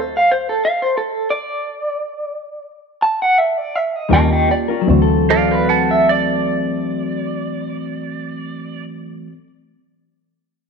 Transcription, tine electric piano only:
4.10 A#3 C#4 F4 G4
4.86 E3 A3 C4 F#4

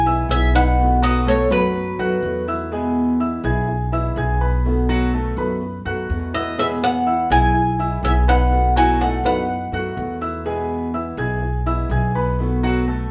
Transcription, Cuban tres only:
Already playing: G#5
0.31 E5
0.55 F#5
1.03 D#5
1.28 C#5
1.52 B4
6.34 D#5
6.59 E5
6.84 F#5
7.32 G#5
8.05 E5
8.29 F#5
8.77 G#5
9.01 F#5
9.26 F#5

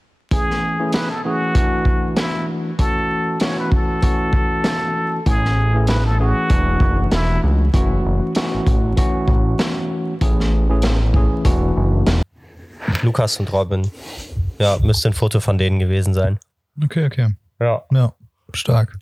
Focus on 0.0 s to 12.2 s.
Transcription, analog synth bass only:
5.26 A1
6.50 E1
6.80 F#1
7.12 E1
7.43 C#2
7.74 F#1
8.05 F#1
8.54 A1
8.67 A1
9.28 A1
10.21 A1
11.45 E1
11.76 F#1
12.07 E1

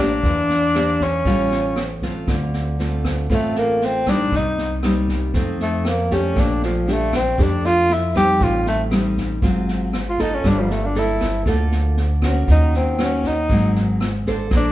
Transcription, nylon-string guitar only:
Already playing: A2
0.00 A#3 D4 G4
0.23 E3
0.74 A#3 D4 G4
1.26 A2 G3 C#4 F4
2.03 A3 C4 F4
2.28 D3
2.79 A3 C4 F4
3.30 A2 A3 C4 F4
4.07 G3 A#3 D#4
4.32 C3
4.84 G3 A#3 D#4
5.35 F2 D#3 A3 C4
6.11 A3 D4 G4
6.37 A#2
6.87 A3 D4 G4
7.38 F2 A3 D4 G4
8.15 G3 C4 D#4
8.40 A2
8.91 G3 C4 D#4
9.42 G#2 F#3 C4 F4
10.19 A#3 F4 A4
10.45 G3
10.95 A#3 A4
11.46 D3 A#3 F4 A4
12.23 A#3 C#4 F#4
12.48 D#3
12.99 A#3 C#4 F#4
13.51 G#2 F#3 A#3 C4
14.27 D4 A4 C5
14.51 A#3

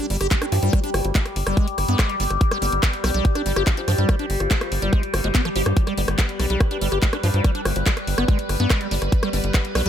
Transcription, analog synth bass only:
0.10 G1
0.21 G1
0.52 G2
0.63 G2
0.94 G1
1.05 G1
1.36 G1
1.47 G1
1.78 G1
1.88 G2
2.20 G1
2.30 G1
2.62 G1
2.72 G1
3.04 B1
3.14 B1
3.46 G1
3.56 G1
3.88 G2
3.98 G2
4.30 G1
4.40 G1
4.72 G1
4.82 G1
5.14 G1
5.24 G1
5.56 G1
5.66 G2
5.98 G1
6.08 G1
6.40 B1
6.50 B1
6.82 G1
6.92 G1
7.23 G2
7.34 G2
7.65 G1
7.76 G1
8.07 G1
8.18 G1
8.49 G1
8.60 G2
8.91 G1
9.02 G1
9.33 G1
9.44 G1
9.75 B1

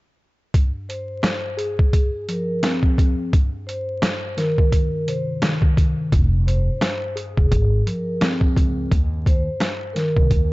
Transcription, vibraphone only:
0.89 C5
1.57 G#4
2.31 A#4
3.67 C5
4.37 A#4
5.08 C5
6.47 C5
7.16 G#4
7.86 A#4
9.27 C5
9.93 A#4

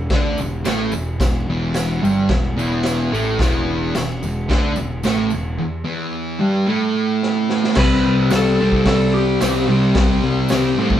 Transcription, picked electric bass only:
0.10 D2
0.39 E1
0.67 A1
0.94 E1
1.21 E1
1.48 E1
2.03 G1
2.30 E1
2.58 E1
3.13 A1
3.40 E1
3.96 E1
4.25 E1
4.50 D2
4.78 E1
5.05 A1
5.34 E1
7.77 C2
8.07 C2
8.33 C2
8.62 C2
8.86 C2
9.42 C2
9.69 C2
9.95 C2
10.24 C2
10.51 C2
10.78 A2

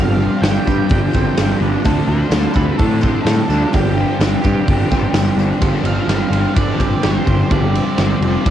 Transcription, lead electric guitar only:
Already playing: F5
0.42 G5
1.86 A4
2.08 C5
2.56 B4
2.78 A4
3.02 C5
3.23 A4
3.72 G4
5.86 F5
6.58 D5
7.03 C5
7.52 D5

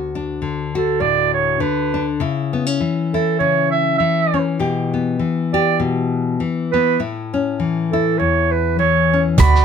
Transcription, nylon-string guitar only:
Already playing: D2 F#4
0.15 D4
0.42 D3
0.75 F#4
1.00 A2
1.60 D3
1.94 D4
2.20 C#3 E4
2.53 B3
2.66 C#4
2.80 E3
3.14 E4
3.40 C#3
4.00 E3
4.34 C#4
4.59 B2 G4
4.94 B3
5.19 E3
5.54 G4
5.80 B2
6.40 E3
6.74 B3
7.00 A2 E4
7.34 C#4
7.60 E3
7.93 E4
8.20 E2
8.79 E3
9.13 C#4

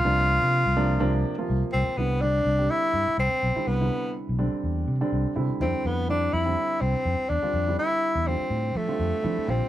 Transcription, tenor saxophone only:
Already playing: F4
1.72 C4
1.97 B3
2.21 D4
2.70 E4
3.19 C4
3.67 B3
5.61 C4
5.86 B3
6.10 D4
6.33 E4
6.81 C4
7.29 D4
7.79 E4
8.27 C4
8.76 A3
9.50 C4

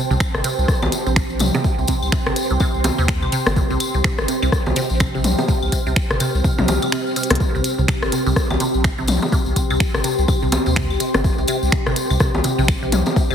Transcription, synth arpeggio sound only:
0.11 C3
0.34 C3
0.44 C3
0.68 C3
0.82 C3
1.06 C3
1.16 C3
1.40 C3
1.54 C3
1.78 C3
1.88 C3
2.12 C3
2.26 C3
2.50 C3
2.60 C3
2.84 C3
2.98 C3
3.22 C3
3.32 C3
3.56 C3
3.70 C3
3.94 C3
4.04 C3
4.28 C3
4.42 C3
4.66 C3
4.76 C3
5.00 C3
5.15 C3
5.39 C3
5.48 C3
5.72 C3
5.87 C3
6.11 C3
6.20 C3
6.44 C3
6.59 C3
6.83 C3
6.92 C3
7.16 C3
7.30 C3
7.40 C3
7.55 C3
7.79 C3
7.88 C3
8.12 C3
8.26 C3
8.50 C3
8.60 C3
8.84 C3
8.98 C3
9.22 C3
9.32 C3
9.56 C3
9.70 C3
9.94 C3
10.04 C3
10.28 C3
10.42 C3
10.66 C3
10.76 C3
11.00 C3
11.14 C3
11.38 C3
11.48 C3
11.72 C3
11.86 C3
12.10 C3
12.20 C3
12.44 C3
12.58 C3
12.83 C3
12.92 C3
13.16 C3
13.30 C3

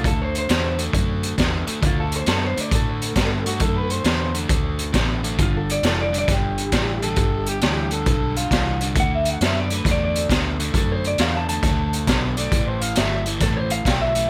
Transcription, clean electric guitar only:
0.07 A4
0.22 C5
0.38 C5
1.87 F4
2.00 A4
2.16 C5
2.29 A4
2.44 C5
2.61 D5
2.75 A4
5.42 F4
5.57 A4
5.72 D5
5.87 A4
6.01 D5
6.18 D5
6.31 G4
9.00 F#5
9.15 E5
9.30 F#5
9.44 E5
9.60 D5
9.75 B4
9.91 D5
10.05 D5
10.78 A4
10.92 C5
11.07 D5
11.21 F5
11.37 A5
11.49 A5
13.43 A4
13.57 C5
13.72 F5
13.87 G5
14.01 E5

